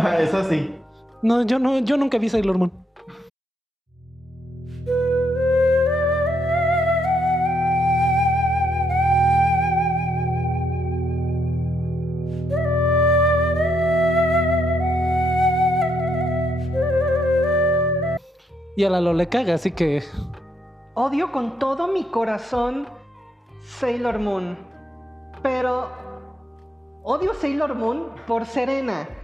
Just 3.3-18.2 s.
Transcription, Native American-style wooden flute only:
4.87 5.37 B4 medium
5.36 5.88 C5 medium
5.86 6.28 D5 medium
6.27 7.06 E5 medium
7.04 7.47 F#5 medium
7.46 8.88 G5 medium
8.89 10.59 G5 medium
12.50 12.58 D5 medium
12.57 12.66 E5 medium
12.65 13.54 D5 medium
13.55 14.82 E5 medium
14.80 15.83 F#5 medium
15.82 15.91 E5 medium
15.89 16.01 F#5 medium
16.00 16.09 E5 medium
16.08 16.16 F#5 medium
16.14 16.23 E5 medium
16.21 16.29 F#5 medium
16.27 16.48 E5 medium
16.74 16.84 C5 soft
16.82 16.91 D5 medium
16.90 17.02 C5 medium
17.01 17.10 D5 medium
17.08 17.17 C5 medium
17.16 17.24 D5 medium
17.23 17.45 C5 medium
17.44 18.04 D5 medium
18.03 18.17 E5 medium

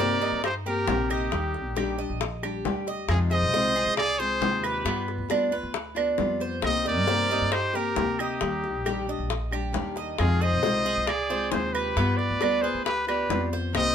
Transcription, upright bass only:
0.00 0.30 G2 medium
0.32 0.85 G2 medium
0.88 1.30 A#1 medium
1.32 1.64 D#2 loud
1.64 2.07 A#1 medium
2.10 2.62 A#1 medium
2.65 3.07 D2 medium
3.08 3.43 F2 loud
3.42 3.84 C2 medium
3.86 4.39 C2 medium
4.41 4.84 D#2 medium
4.85 5.20 G2 loud
5.18 5.61 D2 medium
5.63 6.16 D2 medium
6.19 6.61 F2 medium
6.63 6.97 C2 loud
6.97 7.39 G2 medium
7.41 7.94 G2 medium
7.96 8.39 D2 medium
8.41 8.75 D#2 loud
8.75 9.17 A#1 medium
9.19 9.72 A#1 medium
9.75 10.17 D#2 medium
10.19 10.54 F2 loud
10.53 10.95 C2 medium
10.97 11.50 C2 medium
11.53 11.95 D#2 medium
11.97 12.32 G2 loud
12.30 12.73 D2 medium
12.74 13.27 D2 medium
13.29 13.72 F2 medium
13.75 13.95 C2 loud

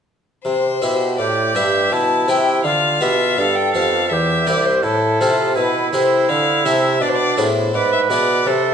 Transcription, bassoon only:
0.45 0.80 C3 soft
0.82 1.21 B2 soft
1.19 1.55 A2 medium
1.55 1.91 G2 soft
1.92 2.27 B2 soft
2.28 2.64 C3 soft
2.64 3.00 D3 soft
3.02 3.37 B2 soft
3.38 3.74 G2 medium
3.75 4.11 F2 soft
4.11 4.47 E2 soft
4.48 4.86 C2 soft
4.84 5.22 A2 medium
5.21 5.59 C3 soft
5.57 5.92 B2 medium
5.93 6.28 C3 soft
6.29 6.67 D3 soft
6.65 7.03 C3 medium
7.01 7.37 B2 medium
7.38 7.73 A2 soft
7.74 8.10 G#2 medium
8.10 8.48 B2 soft
8.46 8.74 C3 medium

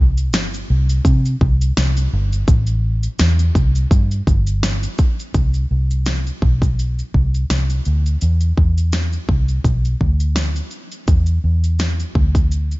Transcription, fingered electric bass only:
0.00 0.34 C2 medium
0.34 0.63 G1 medium
0.70 0.99 C2 medium
1.05 1.34 C3 medium
1.41 1.70 C2 medium
1.77 2.06 C2 medium
2.13 2.42 G1 medium
2.48 3.07 A1 loud
3.20 3.49 E2 medium
3.55 3.85 C2 medium
3.91 4.20 G2 loud
4.27 4.86 G1 medium
5.35 5.64 C2 medium
5.71 6.29 C2 medium
6.42 7.01 B1 medium
7.14 7.43 C2 medium
7.50 7.79 C2 medium
7.87 8.15 D2 medium
8.22 8.51 E2 loud
8.58 9.16 E2 medium
9.29 9.58 C2 medium
9.64 9.94 B1 medium
10.01 10.59 D2 medium
11.08 11.37 E2 medium
11.44 12.02 E2 medium
12.15 12.74 D2 medium

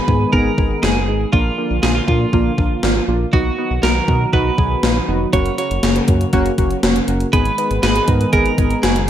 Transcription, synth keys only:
0.08 0.27 B3 medium
0.08 0.27 D#4 medium
0.08 0.27 G#4 medium
0.33 0.52 B3 loud
0.33 0.52 D#4 medium
0.33 0.52 G#4 loud
0.58 0.77 B3 medium
0.58 0.77 D#4 medium
0.58 0.77 G#4 medium
0.83 1.01 B3 medium
0.83 1.01 D#4 medium
0.83 1.01 G#4 medium
1.08 1.26 B3 medium
1.08 1.26 D#4 medium
1.08 1.27 G#4 medium
1.33 1.51 A#3 medium
1.33 1.51 D4 medium
1.33 1.51 F4 loud
1.58 1.77 A#3 medium
1.58 1.77 D4 medium
1.58 1.77 F4 medium
1.83 2.02 A#3 medium
1.83 2.02 D4 medium
1.83 2.02 F4 medium
2.08 2.27 A#3 medium
2.08 2.27 D4 medium
2.08 2.27 F4 medium
2.33 2.52 A#3 medium
2.33 2.52 D4 medium
2.33 2.52 F4 loud
2.58 2.77 A#3 medium
2.58 2.77 D4 medium
2.58 2.77 F4 medium
2.83 3.02 A#3 medium
2.83 3.02 D4 medium
2.83 3.02 F4 loud
3.08 3.27 A#3 medium
3.08 3.27 D4 medium
3.08 3.27 F4 medium
3.33 3.52 B3 medium
3.33 3.52 D#4 medium
3.33 3.52 F#4 loud
3.58 3.77 B3 medium
3.58 3.77 D#4 medium
3.58 3.77 F#4 medium
3.83 4.02 B3 medium
3.83 4.01 D#4 medium
3.83 4.01 F#4 medium
4.08 4.27 B3 medium
4.08 4.27 D#4 medium
4.08 4.27 F#4 medium
4.33 4.52 B3 loud
4.33 4.52 D#4 medium
4.33 4.52 F#4 loud
4.58 4.77 B3 medium
4.58 4.77 D#4 medium
4.58 4.77 G#4 medium
4.83 5.02 B3 medium
4.83 5.02 D#4 medium
4.83 5.02 F4 medium
5.08 5.27 B3 medium
5.08 5.27 D#4 medium
5.08 5.27 F#4 medium
5.33 5.52 A#3 loud
5.33 5.51 C#4 medium
5.33 5.51 F#4 loud
5.58 5.76 A#3 medium
5.58 5.77 C#4 medium
5.58 5.76 F#4 medium
5.83 6.02 A#3 medium
5.83 6.02 C#4 medium
5.83 6.02 G#4 medium
6.08 6.27 A#3 medium
6.08 6.27 C#4 medium
6.08 6.27 F#4 medium
6.33 6.51 A#3 loud
6.33 6.51 C#4 loud
6.33 6.51 F#4 loud
6.58 6.77 A#3 medium
6.58 6.77 C#4 medium
6.58 6.77 F#4 loud
6.83 7.02 A#3 medium
6.83 7.02 C#4 medium
6.83 7.02 F#4 loud
7.08 7.26 A#3 medium
7.08 7.26 C#4 medium
7.08 7.26 F#4 medium
7.33 7.51 B3 medium
7.33 7.51 D#4 medium
7.33 7.51 G#4 loud
7.58 7.77 B3 medium
7.58 7.76 D#4 medium
7.58 7.77 B4 medium
7.83 8.01 B3 medium
7.83 8.01 D#4 medium
7.83 8.01 G#4 medium
8.08 8.26 B3 medium
8.08 8.27 D#4 medium
8.08 8.26 A#4 medium
8.33 8.51 B3 loud
8.33 8.51 D#4 medium
8.33 8.51 G#4 loud
8.58 8.76 B3 medium
8.58 8.76 D#4 medium
8.58 8.76 G#4 medium
8.83 9.01 B3 medium
8.83 9.01 D#4 medium
8.83 9.01 F#4 medium

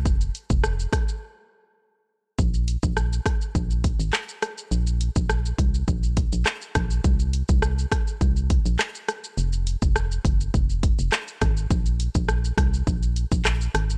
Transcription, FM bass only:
0.05 0.31 F1 loud
0.50 0.87 F1 medium
2.39 2.77 A#1 loud
2.83 3.20 A#1 loud
3.55 3.94 A#1 loud
4.00 4.11 G#1 medium
4.71 5.10 A#1 loud
5.16 5.53 A#1 medium
5.59 5.84 C2 loud
5.88 6.27 A#1 loud
6.33 6.45 A#1 medium
6.75 7.01 A#1 medium
7.04 7.43 C2 loud
7.49 7.86 C2 loud
8.21 8.60 C2 loud
8.66 8.77 A#1 medium
9.38 9.76 F1 loud
9.82 10.19 F1 medium
10.25 10.50 F#1 loud
10.54 10.93 F1 loud
10.99 11.11 F1 loud
11.42 11.67 G#1 loud
11.71 12.09 A#1 loud
12.15 12.52 A#1 loud
12.58 12.83 C2 medium
12.87 13.26 A#1 loud
13.32 13.69 A#1 medium
13.75 13.97 G#1 medium

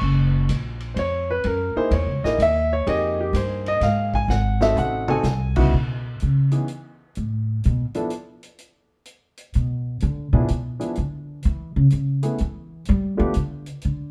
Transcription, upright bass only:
0.02 0.48 F#1 medium
0.49 0.95 A#1 medium
0.96 1.43 F2 medium
1.44 1.74 F#2 medium
1.76 muted upright bass stroke soft
1.91 2.08 E2 medium
2.07 2.23 C#2 medium
2.23 2.38 A#1 medium
2.38 2.85 D#2 medium
2.87 3.33 F2 medium
3.33 3.80 G2 medium
3.81 4.28 G#2 medium
4.28 4.75 G#1 medium
4.76 5.23 A1 medium
5.23 5.70 C2 medium
5.73 6.17 B2 medium
6.22 6.53 C#3 medium
7.17 7.61 A2 medium
7.65 7.84 B2 medium
9.55 9.99 B2 medium
10.02 10.32 D3 medium
10.33 10.48 B2 medium
10.50 10.80 B2 medium
10.98 11.41 D3 medium
11.45 11.76 E3 medium
11.76 11.91 C#3 medium
11.93 12.23 C#3 medium
12.41 12.84 E3 medium
12.89 13.19 G3 loud
13.19 13.34 E3 loud
13.36 13.66 D3 medium
13.85 14.11 D3 medium

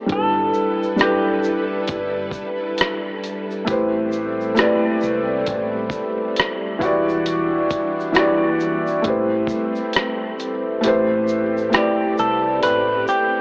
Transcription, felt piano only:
0.06 0.65 G3 medium
0.06 0.66 D4 medium
0.06 0.67 E4 medium
0.11 0.68 A4 medium
0.11 0.68 B4 medium
0.96 2.13 G3 medium
0.96 2.14 D4 medium
0.96 2.15 E4 medium
1.01 2.15 A4 medium
1.01 2.16 B4 medium
3.65 4.24 A3 medium
3.65 4.24 E4 medium
3.65 4.25 G4 medium
3.69 4.26 B4 medium
3.69 4.27 C5 medium
4.54 5.71 A3 medium
4.54 5.72 E4 medium
4.54 5.73 G4 medium
4.59 5.73 B4 medium
4.59 5.74 D5 loud
6.79 7.91 E3 medium
6.79 7.92 E4 medium
6.79 7.93 F#4 medium
6.83 7.93 G4 medium
6.83 7.94 D5 loud
8.12 9.03 E3 medium
8.12 9.03 E4 medium
8.12 9.05 F#4 medium
8.17 9.04 G4 medium
8.17 9.07 D5 loud
9.02 10.49 A3 medium
9.02 10.50 E4 medium
9.02 10.50 G4 medium
9.07 10.51 B4 medium
9.07 10.52 C5 medium
10.81 11.40 A3 medium
10.81 11.41 E4 medium
10.81 11.41 G4 medium
10.86 11.42 B4 medium
10.86 11.43 C5 loud
11.70 12.87 A3 medium
11.70 12.88 E4 medium
11.70 12.89 G4 medium
11.75 12.89 B4 medium
11.75 12.90 D5 medium

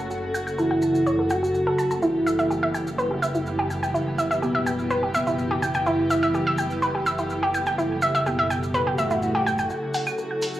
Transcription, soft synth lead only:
0.58 1.32 E4 medium
1.30 1.93 F#4 medium
2.02 2.89 E4 loud
4.42 5.05 B3 medium
5.14 5.77 B3 medium
5.86 6.73 E4 loud
8.26 9.00 B3 medium
8.98 9.61 A3 medium
9.70 10.57 C#4 loud

